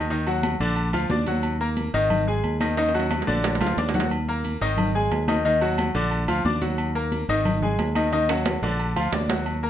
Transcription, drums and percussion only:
0.10 high conga soft
0.27 high conga soft
0.27 low agogo medium
0.43 high conga loud
0.43 low agogo loud
0.60 high conga soft
0.76 high conga soft
0.76 low agogo medium
0.93 high conga soft
0.93 low agogo loud
1.10 high conga medium
1.10 low timbale medium
1.26 high conga medium
1.26 low agogo medium
1.43 high conga soft
1.43 low agogo medium
1.61 high conga soft
1.77 high conga medium
1.77 low agogo medium
1.94 high conga soft
2.10 high conga soft
2.10 low conga medium
2.10 low agogo loud
2.27 high conga soft
2.44 high conga soft
2.44 low agogo medium
2.60 high conga medium
2.60 low agogo loud
2.77 high conga soft
2.77 high timbale medium
2.89 high timbale medium
2.94 high conga soft
2.94 low agogo medium
3.00 high timbale medium
3.11 high conga medium
3.11 high timbale medium
3.11 low agogo loud
3.22 low timbale medium
3.28 high conga medium
3.44 low timbale loud
3.44 low agogo medium
3.55 low timbale medium
3.61 low conga medium
3.61 low agogo loud
3.67 low timbale medium
3.78 low timbale medium
3.89 low timbale medium
3.94 low conga medium
3.94 low agogo medium
4.00 low timbale loud
4.11 high conga soft
4.11 low agogo medium
4.27 high conga soft
4.44 high conga medium
4.44 low agogo medium
4.61 high conga soft
4.77 high conga soft
4.77 low conga medium
4.77 low agogo loud
4.94 high conga soft
5.11 high conga soft
5.11 low timbale medium
5.11 low agogo medium
5.28 high conga medium
5.28 low agogo loud
5.45 high conga soft
5.61 high conga soft
5.61 low agogo medium
5.78 high conga loud
5.78 low agogo loud
5.95 high conga soft
6.11 high conga soft
6.11 low agogo medium
6.28 high conga soft
6.28 low agogo loud
6.45 high conga medium
6.62 high conga medium
6.62 low agogo medium
6.78 high conga soft
6.78 low agogo medium
6.95 high conga soft
7.12 high conga medium
7.12 low agogo medium
7.29 high conga soft
7.45 high conga soft
7.45 low conga medium
7.45 low agogo loud
7.62 high conga soft
7.62 low conga medium
7.79 high conga soft
7.79 low timbale medium
7.79 low agogo medium
7.95 high conga medium
7.95 low agogo loud
8.12 high conga soft
8.12 high timbale medium
8.29 high conga soft
8.29 high timbale medium
8.29 low agogo medium
8.46 high conga loud
8.46 low timbale loud
8.46 low agogo loud
8.63 high conga soft
8.63 low timbale medium
8.79 high conga soft
8.79 low agogo medium
8.96 high conga soft
8.96 low agogo loud
9.13 high conga medium
9.13 low timbale loud
9.29 high conga medium
9.29 low timbale loud
9.29 low agogo medium
9.46 high conga soft
9.46 low agogo medium
9.63 high conga soft

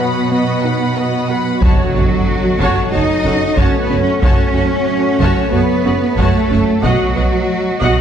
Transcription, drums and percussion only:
1.62 taiko medium
2.60 taiko medium
3.58 taiko medium
4.23 taiko medium
5.20 taiko medium
6.18 taiko medium
6.84 taiko medium
7.81 taiko medium

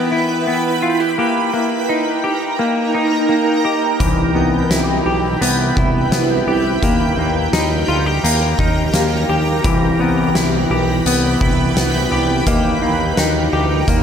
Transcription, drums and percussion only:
4.00 kick medium
4.00 closed hi-hat medium
4.71 snare medium
4.71 closed hi-hat medium
5.42 closed hi-hat medium
5.77 kick medium
6.12 snare loud
6.12 closed hi-hat medium
6.83 kick medium
6.83 closed hi-hat medium
7.53 snare medium
7.53 closed hi-hat medium
8.25 closed hi-hat medium
8.59 kick medium
8.94 snare loud
8.94 closed hi-hat medium
9.64 kick loud
9.64 closed hi-hat medium
10.35 snare medium
10.35 closed hi-hat medium
11.06 closed hi-hat medium
11.41 kick medium
11.77 snare loud
11.77 closed hi-hat medium
12.47 kick medium
12.47 closed hi-hat medium
13.17 snare medium
13.17 closed hi-hat medium
13.88 kick medium
13.88 closed hi-hat medium

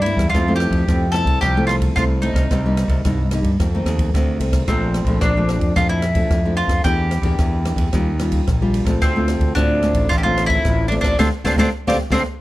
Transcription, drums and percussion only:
0.06 ride medium
0.18 kick medium
0.18 cross-stick medium
0.18 ride medium
0.34 kick medium
0.34 cross-stick medium
0.34 ride soft
0.60 cross-stick medium
0.60 ride soft
0.72 kick medium
0.72 ride soft
0.88 kick medium
0.88 cross-stick medium
0.88 ride soft
1.14 cross-stick medium
1.14 ride soft
1.27 kick medium
1.27 ride soft
1.42 kick medium
1.42 cross-stick medium
1.42 ride soft
1.69 cross-stick medium
1.69 ride medium
1.81 kick medium
1.81 ride medium
1.97 kick medium
1.97 cross-stick medium
1.97 ride soft
2.23 ride medium
2.36 kick medium
2.36 cross-stick medium
2.36 ride medium
2.51 kick medium
2.51 cross-stick medium
2.51 ride soft
2.77 cross-stick medium
2.77 ride medium
2.89 kick medium
2.89 ride soft
3.05 kick medium
3.05 cross-stick medium
3.05 ride soft
3.31 cross-stick medium
3.31 ride medium
3.44 kick medium
3.44 ride soft
3.60 kick medium
3.60 cross-stick medium
3.60 ride soft
3.86 cross-stick medium
3.86 ride medium
3.99 kick medium
3.99 ride medium
4.14 kick medium
4.14 cross-stick medium
4.14 ride soft
4.40 ride medium
4.53 kick medium
4.53 cross-stick medium
4.53 ride medium
4.68 kick medium
4.68 cross-stick medium
4.68 ride soft
4.94 cross-stick medium
4.94 ride soft
5.07 kick medium
5.07 ride soft
5.22 kick medium
5.22 cross-stick medium
5.22 ride soft
5.49 cross-stick medium
5.49 ride soft
5.61 kick medium
5.61 ride soft
5.76 kick medium
5.76 cross-stick medium
5.76 ride soft
6.02 cross-stick medium
6.02 ride medium
6.15 kick medium
6.15 ride soft
6.30 kick medium
6.30 cross-stick medium
6.30 ride soft
6.57 ride soft
6.69 kick medium
6.69 cross-stick medium
6.69 ride medium
6.84 kick medium
6.84 cross-stick medium
6.84 ride soft
7.11 cross-stick medium
7.11 ride soft
7.23 kick medium
7.23 ride medium
7.38 kick medium
7.38 cross-stick medium
7.38 ride soft
7.65 cross-stick medium
7.65 ride soft
7.78 kick medium
7.78 ride medium
7.93 kick medium
7.93 cross-stick medium
7.93 ride soft
8.19 cross-stick medium
8.19 ride medium
8.32 kick medium
8.32 ride medium
8.47 kick medium
8.47 cross-stick medium
8.47 ride soft
8.74 ride medium
8.86 kick medium
8.86 cross-stick medium
8.86 ride medium
9.02 kick medium
9.02 cross-stick medium
9.02 ride soft
9.28 cross-stick medium
9.28 ride soft
9.41 kick medium
9.41 ride soft
9.56 kick medium
9.56 cross-stick medium
9.56 ride soft
9.83 cross-stick medium
9.83 ride soft
9.94 kick medium
9.94 ride medium
10.11 kick medium
10.11 cross-stick medium
10.11 ride soft
10.38 cross-stick medium
10.38 ride soft
10.50 kick medium
10.50 ride medium
10.65 kick medium
10.65 cross-stick medium
10.65 ride soft
10.92 ride medium
11.04 kick medium
11.04 cross-stick medium
11.04 ride medium
11.19 kick medium
11.19 snare medium
11.45 kick medium
11.45 snare medium
11.58 kick medium
11.58 snare medium
11.88 kick medium
11.88 snare medium
12.12 kick medium
12.12 snare medium

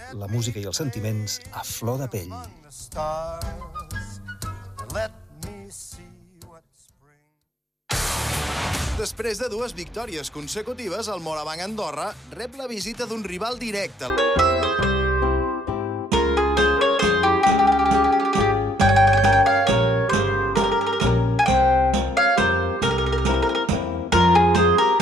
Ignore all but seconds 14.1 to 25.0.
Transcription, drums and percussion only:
16.12 riq medium
16.58 riq soft
17.02 riq medium
17.46 riq medium
17.91 riq medium
18.35 riq medium
18.80 riq medium
19.24 riq medium
19.68 riq medium
20.13 riq medium
20.57 riq medium
21.01 riq medium
21.48 riq medium
21.94 riq medium
22.38 riq medium
22.82 riq medium
23.25 riq medium
23.69 riq medium
24.12 riq medium
24.55 riq medium

